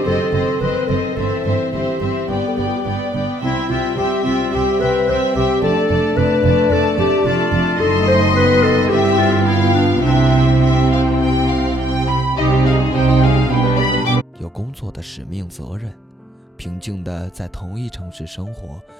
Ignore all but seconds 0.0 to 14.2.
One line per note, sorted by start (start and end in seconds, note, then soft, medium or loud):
0.00 0.99 D#3 soft
0.05 0.14 F#1 soft
0.05 0.13 F#2 soft
0.05 2.30 C4 soft
0.05 0.34 C4 soft
0.05 0.62 A4 medium
0.05 0.32 C5 soft
0.05 0.32 D#5 soft
0.32 0.42 F#1 soft
0.32 0.40 F#2 soft
0.32 0.61 C4 soft
0.32 0.59 C5 soft
0.32 0.60 D#5 soft
0.60 0.70 F#1 soft
0.60 0.68 F#2 soft
0.60 0.89 C4 soft
0.60 0.88 B4 medium
0.60 0.87 C5 soft
0.60 0.87 D#5 soft
0.87 0.98 F#1 soft
0.87 0.97 F#2 soft
0.87 1.17 C4 soft
0.87 1.14 A4 soft
0.87 1.17 C5 soft
0.87 1.16 D#5 soft
1.14 1.26 G1 soft
1.14 1.26 G2 soft
1.14 2.27 E3 soft
1.14 1.45 C4 soft
1.14 1.52 A4 medium
1.14 1.44 C5 soft
1.14 1.45 E5 soft
1.45 1.53 G1 soft
1.45 1.53 G2 soft
1.45 1.73 C4 soft
1.45 1.73 C5 soft
1.45 1.73 E5 soft
1.72 1.82 G1 soft
1.72 1.82 G2 soft
1.72 2.00 C4 soft
1.72 2.49 G4 soft
1.72 2.00 C5 soft
1.72 2.00 E5 soft
2.01 2.09 G1 soft
2.01 2.09 G2 soft
2.01 2.29 C4 soft
2.01 2.29 C5 soft
2.01 2.29 E5 soft
2.28 2.38 G1 soft
2.28 2.36 G2 soft
2.28 3.15 G3 soft
2.28 2.55 B3 soft
2.28 3.14 B3 soft
2.28 2.56 D5 soft
2.28 2.56 G5 soft
2.48 2.59 A4 soft
2.57 2.66 G1 soft
2.57 2.65 G2 soft
2.57 2.85 B3 soft
2.57 2.69 G4 soft
2.57 2.84 D5 soft
2.57 2.84 G5 soft
2.67 2.78 F4 soft
2.76 2.86 G4 soft
2.85 2.95 G1 soft
2.85 2.93 G2 soft
2.85 3.14 B3 soft
2.85 3.13 D5 soft
2.85 3.12 G5 soft
3.13 3.23 G1 soft
3.13 3.22 G2 soft
3.13 3.42 B3 soft
3.13 3.42 D5 soft
3.13 3.41 G5 soft
3.41 3.51 C2 soft
3.41 3.50 C3 soft
3.41 5.60 G3 soft
3.41 3.69 C4 soft
3.41 5.60 C4 soft
3.41 3.71 E4 medium
3.41 3.69 E5 soft
3.41 3.68 G5 soft
3.70 3.78 C2 soft
3.70 3.78 C3 soft
3.70 3.98 C4 soft
3.70 3.97 F4 medium
3.70 3.97 E5 soft
3.70 3.95 G5 soft
3.97 4.07 C2 soft
3.97 4.05 C3 soft
3.97 4.25 C4 soft
3.97 4.24 G4 medium
3.97 4.23 E5 soft
3.97 4.25 G5 soft
4.24 4.34 C2 soft
4.24 4.33 C3 soft
4.24 4.53 C4 soft
4.24 4.55 F4 soft
4.24 4.50 E5 soft
4.24 4.52 G5 soft
4.52 4.62 C2 soft
4.52 4.60 C3 soft
4.52 4.81 C4 soft
4.52 4.82 G4 medium
4.52 4.79 E5 soft
4.52 4.80 G5 soft
4.80 4.90 C2 soft
4.80 4.89 C3 soft
4.80 5.08 C4 soft
4.80 5.10 B4 medium
4.80 5.07 E5 soft
4.80 5.07 G5 soft
5.08 5.18 C2 soft
5.08 5.16 C3 soft
5.08 5.36 C4 soft
5.08 5.35 C5 medium
5.08 5.34 E5 soft
5.08 5.35 G5 soft
5.36 5.44 C2 soft
5.36 5.44 C3 soft
5.36 5.63 C4 soft
5.36 5.62 G4 medium
5.36 5.62 E5 soft
5.36 5.63 G5 soft
5.62 5.72 F1 soft
5.62 5.70 F2 soft
5.62 5.89 A3 soft
5.62 7.80 A3 soft
5.62 7.76 D4 soft
5.62 6.18 A4 medium
5.62 5.89 D5 soft
5.62 5.90 A5 soft
5.89 5.99 F1 soft
5.89 5.97 F2 soft
5.89 6.16 A3 soft
5.89 6.14 D5 soft
5.89 6.17 A5 soft
6.16 6.25 F1 soft
6.16 6.24 F2 soft
6.16 6.43 A3 soft
6.16 6.74 B4 medium
6.16 6.43 D5 soft
6.16 6.45 A5 soft
6.44 6.53 F1 soft
6.44 6.52 F2 soft
6.44 6.70 A3 soft
6.44 6.68 D5 soft
6.44 6.71 A5 soft
6.69 6.79 F1 soft
6.69 6.78 F2 soft
6.69 6.97 A3 soft
6.69 6.99 A4 medium
6.69 6.95 D5 soft
6.69 6.97 A5 medium
6.96 7.07 F1 soft
6.96 7.05 F2 soft
6.96 7.24 A3 soft
6.96 7.28 G4 medium
6.96 7.23 D5 soft
6.96 7.25 A5 soft
7.24 7.34 F1 soft
7.24 7.33 F2 medium
7.24 7.52 A3 soft
7.24 7.81 F4 medium
7.24 7.49 D5 soft
7.24 7.52 A5 soft
7.50 7.61 F1 medium
7.50 7.60 F2 soft
7.50 7.78 A3 soft
7.50 7.78 D5 soft
7.50 7.79 A5 soft
7.79 8.85 F#1 medium
7.79 8.85 F#2 medium
7.79 8.30 A3 medium
7.79 9.42 C4 medium
7.79 8.87 D#4 soft
7.79 8.07 A4 medium
7.79 8.85 D#5 medium
7.79 8.86 C6 medium
8.08 8.20 C5 medium
8.35 8.89 B3 soft
8.35 8.64 B4 medium
8.63 8.91 A4 medium
8.89 10.03 G1 medium
8.89 10.03 G2 medium
8.89 9.45 C4 soft
8.89 9.45 E4 soft
8.89 9.20 G4 medium
8.89 9.45 E5 soft
8.89 9.43 G5 medium
9.18 9.46 F4 medium
9.44 10.03 B3 soft
9.44 9.73 E4 medium
9.44 10.03 F4 soft
9.44 10.02 F5 soft
9.44 10.01 G5 soft
9.74 9.87 D4 medium
10.02 12.13 C2 soft
10.02 12.12 C3 soft
10.02 12.04 C4 soft
10.02 10.60 C4 soft
10.02 10.41 D4 medium
10.02 12.08 E4 soft
10.02 10.62 E5 soft
10.02 10.61 G5 soft
10.61 12.13 C4 soft
10.61 11.76 C4 soft
10.61 10.90 E5 soft
10.61 12.14 G5 soft
10.92 11.00 F5 soft
11.22 11.50 G5 soft
11.49 11.79 F5 soft
11.80 12.08 G5 soft
12.08 12.37 B5 soft
12.37 12.87 C2 soft
12.37 12.87 C3 medium
12.37 12.90 G3 soft
12.37 12.49 D#4 soft
12.37 12.90 D#4 soft
12.37 12.63 G4 medium
12.37 12.51 G4 soft
12.37 12.45 D#5 medium
12.50 12.65 C4 soft
12.50 12.63 D#4 soft
12.64 12.78 D#4 soft
12.64 12.79 G4 soft
12.64 12.93 G#4 medium
12.64 12.75 F5 medium
12.79 12.94 C4 soft
12.79 12.92 D#4 soft
12.93 13.44 C2 medium
12.93 13.43 C3 medium
12.93 13.48 G3 soft
12.93 13.48 D#4 soft
12.93 13.07 D#4 soft
12.93 13.07 G4 soft
12.93 13.22 C5 medium
12.93 13.21 G5 medium
13.08 13.22 C4 soft
13.08 13.21 D#4 soft
13.20 13.35 D#4 soft
13.20 13.36 G4 soft
13.20 13.49 G#4 soft
13.20 13.51 F5 medium
13.36 13.50 C4 soft
13.36 13.50 D#4 soft
13.49 13.99 B1 medium
13.49 13.98 B2 soft
13.49 14.03 G3 soft
13.49 13.63 B3 soft
13.49 14.04 D4 soft
13.49 13.63 G4 soft
13.49 13.58 B4 medium
13.49 13.78 G5 medium
13.64 13.78 D4 soft
13.64 13.78 B4 soft
13.76 13.92 B3 soft
13.76 13.92 G4 soft
13.76 13.84 D5 soft
13.76 14.05 B5 medium
13.92 14.06 D4 soft
13.92 14.06 B4 soft
14.04 14.22 B1 soft
14.04 14.22 B2 medium
14.04 14.22 G3 soft
14.04 14.18 B3 soft
14.04 14.22 D4 soft
14.04 14.18 G4 soft
14.04 14.13 G5 medium
14.04 14.13 D6 medium